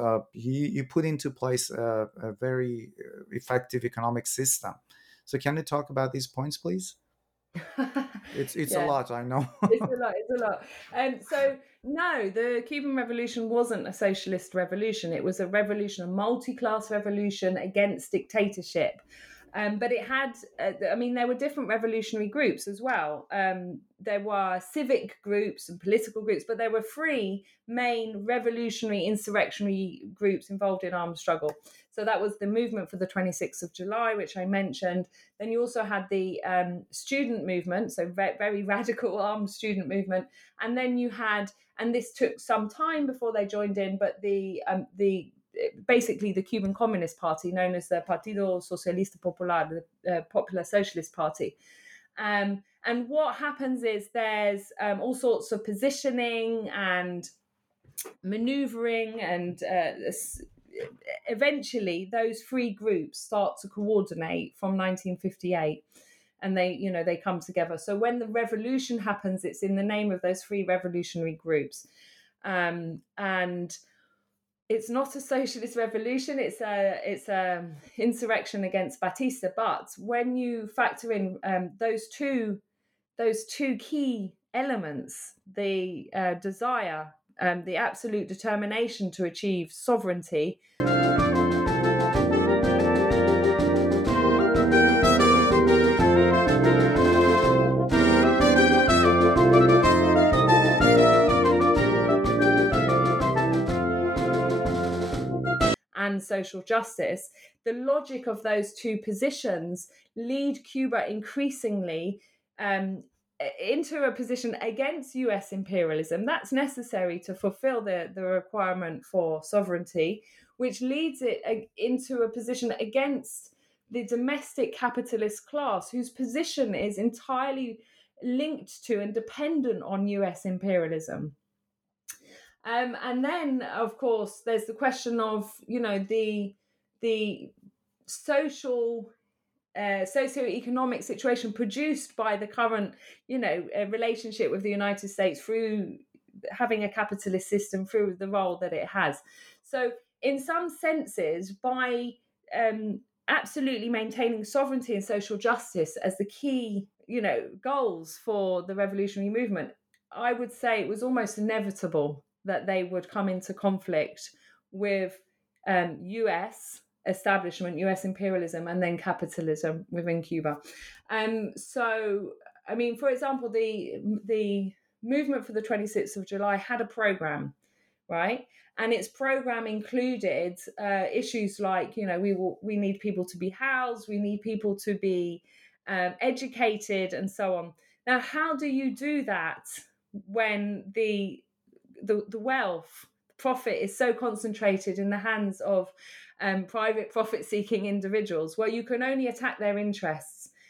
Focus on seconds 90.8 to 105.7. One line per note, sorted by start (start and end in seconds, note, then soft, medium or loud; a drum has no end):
90.80 91.10 C2 medium
90.80 92.10 F3 medium
90.80 92.11 C4 medium
90.80 91.67 D4 medium
90.80 92.10 A4 medium
90.80 92.10 C5 medium
90.85 90.91 A3 soft
90.85 90.91 C4 medium
90.85 90.92 F4 medium
90.85 91.15 F5 medium
90.85 91.15 F6 medium
90.85 snare medium
91.02 91.08 A3 medium
91.02 91.08 C4 medium
91.02 91.08 F4 medium
91.02 snare medium
91.17 91.58 F2 medium
91.17 91.33 D5 medium
91.17 91.24 D6 medium
91.17 concert bass drum medium
91.17 snare medium
91.33 91.40 A3 soft
91.33 91.40 C4 medium
91.33 91.40 F4 soft
91.33 91.65 C5 medium
91.33 91.67 C6 medium
91.33 snare soft
91.50 91.56 A3 medium
91.50 91.56 C4 medium
91.50 91.56 F4 soft
91.50 snare medium
91.66 92.06 C2 medium
91.66 92.13 C4 medium
91.66 91.81 A4 medium
91.66 91.81 A5 medium
91.66 concert bass drum medium
91.66 snare medium
91.82 91.88 A3 soft
91.82 91.88 C4 soft
91.82 91.88 F4 medium
91.82 92.12 A4 medium
91.82 92.16 A5 medium
91.82 snare soft
91.98 92.04 A3 medium
91.98 92.04 C4 soft
91.98 92.04 F4 medium
91.98 snare medium
92.14 92.54 F2 medium
92.14 94.05 G3 medium
92.14 94.02 A#3 medium
92.14 92.59 D4 medium
92.14 92.21 G4 medium
92.14 94.07 G4 medium
92.14 94.03 D5 medium
92.14 92.30 G5 medium
92.14 concert bass drum medium
92.14 snare medium
92.30 92.36 G3 soft
92.30 92.36 D4 medium
92.30 92.36 G4 soft
92.30 92.45 A4 medium
92.30 92.36 A5 medium
92.46 92.52 G3 medium
92.46 92.52 D4 medium
92.46 92.52 G4 medium
92.46 92.53 A#4 medium
92.46 92.61 A#5 medium
92.62 93.02 F2 medium
92.62 93.07 C4 medium
92.62 92.77 G4 medium
92.62 92.80 G5 medium
92.62 concert bass drum medium
92.62 snare medium
92.78 92.84 G3 medium
92.78 92.84 D4 soft
92.78 92.84 G4 soft
92.78 93.10 A4 medium
92.78 93.12 A5 medium
92.78 snare soft
92.94 93.00 G3 medium
92.94 93.00 D4 medium
92.94 93.00 G4 medium
92.94 snare medium
93.09 93.50 F2 medium
93.09 93.55 A#3 medium
93.09 93.87 A#4 medium
93.09 93.84 A#5 medium
93.09 concert bass drum medium
93.09 snare medium
93.26 93.32 G3 medium
93.26 93.32 D4 medium
93.26 93.32 G4 soft
93.26 snare medium
93.42 93.48 G3 medium
93.42 93.48 D4 medium
93.42 93.48 G4 medium
93.42 snare soft
93.58 93.99 F2 medium
93.58 94.03 D4 medium
93.58 concert bass drum medium
93.58 snare medium
93.74 93.80 G3 medium
93.74 93.80 D4 soft
93.74 93.80 G4 soft
93.74 snare soft
93.89 93.95 G3 medium
93.89 93.95 D4 medium
93.89 93.96 G4 medium
93.89 snare medium
94.06 94.43 E2 medium
94.06 95.95 G3 medium
94.06 95.95 A#3 medium
94.06 94.99 E4 medium
94.06 95.99 A#4 medium
94.06 95.98 C5 medium
94.06 94.37 C5 medium
94.06 94.40 C6 medium
94.06 concert bass drum medium
94.06 snare medium
94.06 crash soft
94.22 94.28 A#3 medium
94.22 94.28 C4 medium
94.22 94.28 G4 medium
94.38 94.44 A#3 medium
94.38 94.44 C4 medium
94.38 94.44 G4 medium
94.38 94.46 F5 medium
94.38 94.55 F6 medium
94.55 94.95 E2 medium
94.55 94.63 E5 medium
94.55 94.61 E6 medium
94.55 concert bass drum medium
94.55 snare medium
94.70 94.76 A#3 medium
94.70 94.76 C4 soft
94.70 94.76 G4 medium
94.70 95.01 G5 medium
94.70 95.01 G6 medium
94.70 snare soft
94.86 94.92 A#3 medium
94.86 94.92 C4 medium
94.86 94.92 G4 medium
94.86 snare soft
95.02 95.43 E2 medium
95.02 95.47 C4 medium
95.02 95.18 E5 loud
95.02 95.18 E6 medium
95.02 concert bass drum medium
95.02 snare medium
95.18 95.24 A#3 medium
95.18 95.24 C4 medium
95.18 95.24 G4 medium
95.18 95.49 D5 loud
95.18 95.49 D6 medium
95.18 snare medium
95.34 95.40 A#3 medium
95.34 95.40 C4 medium
95.34 95.40 G4 medium
95.34 snare medium
95.50 95.91 E2 medium
95.50 95.95 G4 medium
95.50 95.58 C5 medium
95.50 95.66 C6 medium
95.50 concert bass drum medium
95.50 snare medium
95.65 95.72 A#3 medium
95.65 95.72 C4 medium
95.65 95.72 G4 medium
95.65 95.97 A#4 medium
95.65 96.01 A#5 medium
95.65 snare medium
95.82 95.88 A#3 medium
95.82 95.88 C4 medium
95.82 95.88 G4 medium
95.82 snare medium
95.99 96.39 F2 medium
95.99 97.74 F3 medium
95.99 97.74 A3 medium
95.99 96.48 F4 medium
95.99 96.15 A4 medium
95.99 97.74 A4 medium
95.99 97.74 C5 medium
95.99 96.14 A5 medium
95.99 concert bass drum medium
95.99 snare medium
96.14 96.20 A3 medium
96.14 96.20 C4 medium
96.14 96.20 F4 medium
96.14 96.31 A#4 medium
96.14 96.32 A#5 medium
96.31 96.37 A3 medium
96.31 96.37 C4 medium
96.31 96.37 F4 medium
96.31 96.46 C5 medium
96.31 96.47 C6 medium
96.46 96.87 C2 medium
96.46 97.15 D4 medium
96.46 96.54 A4 medium
96.46 96.53 A5 medium
96.46 concert bass drum medium
96.46 snare medium
96.63 96.69 A3 medium
96.63 96.69 C4 medium
96.63 96.69 F4 medium
96.63 96.93 A#4 medium
96.63 96.93 A#5 medium
96.63 snare medium
96.79 96.85 A3 medium
96.79 96.85 C4 medium
96.79 96.85 F4 medium
96.79 snare medium
96.95 97.35 F2 medium
96.95 97.75 C5 loud
96.95 97.60 C6 medium
96.95 concert bass drum medium
96.95 snare medium
97.11 97.17 A3 medium
97.11 97.17 C4 medium
97.11 97.17 F4 medium
97.27 97.33 A3 medium
97.27 97.33 C4 medium
97.27 97.33 F4 medium
97.43 97.83 C2 medium
97.43 97.88 C4 medium
97.43 concert bass drum medium
97.43 snare medium
97.59 97.65 A3 medium
97.59 97.65 C4 medium
97.59 97.65 F4 medium
97.75 97.81 A3 medium
97.75 97.81 C4 medium
97.75 97.81 F4 medium
97.91 98.31 E2 medium
97.91 98.83 G3 medium
97.91 99.79 C4 medium
97.91 98.36 E4 medium
97.91 98.87 G4 medium
97.91 98.21 A#4 loud
97.91 99.80 C5 medium
97.91 98.25 A#5 medium
97.91 concert bass drum medium
97.91 snare medium
97.91 crash soft
98.07 98.13 G3 medium
98.07 98.13 C4 medium
98.07 98.13 G4 medium
98.23 98.29 G3 medium
98.23 98.29 C4 medium
98.23 98.29 G4 medium
98.23 98.39 E5 medium
98.23 98.40 E6 medium
98.40 98.80 E2 medium
98.40 98.89 D4 medium
98.40 98.54 D5 loud
98.40 98.46 D6 medium
98.40 concert bass drum medium
98.40 snare medium
98.55 98.61 G3 medium
98.55 98.61 C4 medium
98.55 98.61 G4 medium
98.55 98.85 G5 loud
98.55 98.89 G6 medium
98.55 snare soft
98.72 98.77 G3 medium
98.72 98.78 C4 medium
98.72 98.77 G4 medium
98.72 snare soft
98.87 99.28 F2 medium
98.87 100.80 A3 medium
98.87 99.36 C4 medium
98.87 100.76 A4 medium
98.87 99.02 E5 loud
98.87 99.03 E6 medium
98.87 concert bass drum medium
98.87 snare medium
99.03 99.09 A3 medium
99.03 99.09 C4 medium
99.03 99.09 F4 medium
99.03 99.35 D5 medium
99.03 99.33 D6 medium
99.03 snare medium
99.20 99.26 A3 medium
99.20 99.26 C4 medium
99.20 99.26 F4 medium
99.20 snare soft
99.35 99.76 C2 medium
99.35 99.81 F4 medium
99.35 99.51 C5 medium
99.35 99.42 C6 medium
99.35 concert bass drum medium
99.35 snare medium
99.52 99.58 A3 medium
99.52 99.58 C4 medium
99.52 99.58 F4 medium
99.52 99.59 D5 medium
99.52 99.59 D6 medium
99.52 snare medium
99.59 99.63 E5 medium
99.59 99.67 E6 medium
99.67 99.74 A3 medium
99.67 99.74 C4 medium
99.67 99.74 F4 medium
99.67 99.82 D5 medium
99.67 99.86 D6 medium
99.67 snare medium
99.83 100.24 F2 medium
99.83 100.28 D#4 medium
99.83 100.76 D#4 medium
99.83 100.13 C5 loud
99.83 100.80 D#5 medium
99.83 100.16 C6 medium
99.83 concert bass drum medium
99.83 snare medium
100.01 100.06 A3 medium
100.01 100.06 D#4 medium
100.01 100.06 F4 medium
100.15 100.22 A3 medium
100.15 100.22 D#4 medium
100.15 100.21 F4 medium
100.15 100.30 F5 medium
100.15 100.22 F6 medium
100.31 100.72 C2 medium
100.31 100.77 C4 medium
100.31 100.39 D#5 medium
100.31 100.47 D#6 medium
100.31 concert bass drum medium
100.31 snare medium
100.47 100.54 A3 medium
100.47 100.54 D#4 medium
100.47 100.54 F4 medium
100.47 100.77 A5 loud
100.47 100.78 A6 medium
100.47 snare soft
100.64 100.70 A3 medium
100.64 100.70 D#4 medium
100.64 100.70 F4 medium
100.64 snare medium
100.80 101.20 A#1 medium
100.80 101.72 A#3 medium
100.80 101.30 D4 medium
100.80 102.72 D4 medium
100.80 101.72 A#4 medium
100.80 102.69 D5 medium
100.80 100.95 F5 loud
100.80 100.97 F6 medium
100.80 concert bass drum medium
100.80 snare medium
100.96 101.02 A#3 medium
100.96 101.01 D4 soft
100.96 101.01 F4 medium
100.96 101.26 E5 medium
100.96 101.29 E6 medium
100.96 snare medium
101.12 101.18 A#3 medium
101.12 101.18 D4 medium
101.12 101.18 F4 medium
101.12 snare medium
101.28 101.68 F2 medium
101.28 101.78 F4 medium
101.28 101.43 D5 medium
101.28 101.45 D6 medium
101.28 concert bass drum medium
101.28 snare medium
101.43 101.50 A#3 medium
101.43 101.50 D4 medium
101.43 101.50 F4 medium
101.43 101.48 C5 medium
101.43 101.53 C6 medium
101.43 snare medium
101.52 101.60 A#4 medium
101.52 101.58 A#5 medium
101.59 101.66 A#3 medium
101.59 101.66 D4 medium
101.59 101.66 F4 medium
101.59 101.76 D5 medium
101.59 101.74 D6 medium
101.59 snare soft
101.76 102.12 A#1 medium
101.76 102.68 G3 medium
101.76 102.71 D4 medium
101.76 102.72 G4 medium
101.76 102.06 A#4 medium
101.76 102.06 A#5 medium
101.76 concert bass drum medium
101.76 snare medium
101.76 crash soft
101.92 101.98 A#3 medium
101.92 101.98 D4 medium
101.92 101.98 G4 medium
102.08 102.14 A#3 medium
102.08 102.14 D4 medium
102.08 102.14 G4 medium
102.08 102.15 E5 medium
102.08 102.14 E6 medium
102.24 102.64 A#1 medium
102.24 102.31 D5 medium
102.24 102.38 D6 medium
102.24 concert bass drum medium
102.24 snare medium
102.39 102.46 A#3 medium
102.39 102.46 D4 medium
102.39 102.46 G4 medium
102.39 102.70 G5 medium
102.39 102.69 G6 medium
102.39 snare medium
102.56 102.63 A#3 medium
102.56 102.63 D4 medium
102.56 102.63 G4 medium
102.56 snare soft
102.71 103.12 C2 medium
102.71 103.20 F3 medium
102.71 103.17 A3 medium
102.71 103.22 C4 medium
102.71 103.20 A4 medium
102.71 102.87 E5 medium
102.71 103.17 F5 medium
102.71 102.77 E6 medium
102.71 concert bass drum medium
102.71 snare medium
102.88 102.94 A3 soft
102.88 102.94 C4 soft
102.88 102.94 F4 soft
102.88 103.20 D5 medium
102.88 103.21 D6 medium
102.88 snare medium
103.03 103.10 A3 medium
103.03 103.09 C4 medium
103.03 103.10 F4 medium
103.03 snare medium
103.19 103.60 C2 medium
103.19 103.68 E3 medium
103.19 103.68 G3 medium
103.19 103.67 E4 medium
103.19 103.68 G4 medium
103.19 103.27 C5 medium
103.19 103.68 E5 medium
103.19 103.35 C6 medium
103.19 concert bass drum medium
103.19 snare medium
103.35 103.42 G3 soft
103.35 103.42 C4 soft
103.35 103.42 E4 soft
103.35 103.43 A4 medium
103.35 103.53 A5 medium
103.35 snare soft
103.52 103.58 G3 soft
103.52 103.58 C4 soft
103.52 103.58 E4 medium
103.52 103.59 G4 medium
103.52 103.67 G5 medium
103.52 snare medium
103.67 104.08 F2 medium
103.67 105.40 F3 medium
103.67 105.44 A3 medium
103.67 105.32 C4 medium
103.67 105.27 F4 medium
103.67 105.40 A4 medium
103.67 105.19 F5 medium
103.67 105.44 F5 medium
103.67 concert bass drum medium
103.67 snare medium
103.84 103.90 A3 soft
103.84 103.90 C4 soft
103.84 103.90 F4 soft
104.00 104.06 A3 medium
104.00 104.06 C4 soft
104.00 104.06 F4 medium
104.16 104.56 C2 medium
104.16 concert bass drum medium
104.16 snare medium
104.32 104.38 A3 soft
104.32 104.38 C4 soft
104.32 104.38 F4 soft
104.32 snare soft
104.48 104.54 A3 soft
104.48 104.54 C4 medium
104.48 104.54 F4 medium
104.48 snare soft
104.65 105.04 F2 medium
104.65 concert bass drum medium
104.65 snare medium
104.80 104.86 A3 soft
104.80 104.86 C4 soft
104.80 104.86 F4 soft
104.97 105.03 A3 medium
104.97 105.02 C4 medium
104.97 105.02 F4 medium
105.12 105.52 C2 medium
105.12 concert bass drum medium
105.12 snare medium
105.28 105.34 A3 soft
105.28 105.34 C4 soft
105.28 105.34 F4 soft
105.44 105.50 A3 soft
105.44 105.50 C4 medium
105.44 105.50 F4 soft
105.44 105.52 F5 medium
105.44 105.59 F6 medium
105.60 105.74 A1 medium
105.60 105.74 C5 medium
105.60 105.74 E5 loud
105.60 105.74 E5 medium
105.60 105.67 E6 medium
105.60 concert bass drum medium
105.60 snare medium
105.60 crash medium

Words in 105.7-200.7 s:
and social justice the logic of those two positions lead cuba increasingly um, into a position against US imperialism. That's necessary to fulfill the, the requirement for sovereignty, which leads it into a position against the domestic capitalist class, whose position is entirely linked to and dependent on US imperialism. Um, and then, of course, there's the question of, you know, the the social uh, socio-economic situation produced by the current, you know, uh, relationship with the United States through having a capitalist system through the role that it has. So, in some senses, by um, absolutely maintaining sovereignty and social justice as the key, you know, goals for the revolutionary movement, I would say it was almost inevitable that they would come into conflict with um, US establishment, US imperialism, and then capitalism within Cuba. Um, so, I mean, for example, the the movement for the 26th of July had a program, right? And its program included uh, issues like, you know, we will, we need people to be housed, we need people to be um, educated, and so on. Now, how do you do that when the the, the wealth profit is so concentrated in the hands of um, private profit seeking individuals where you can only attack their interests.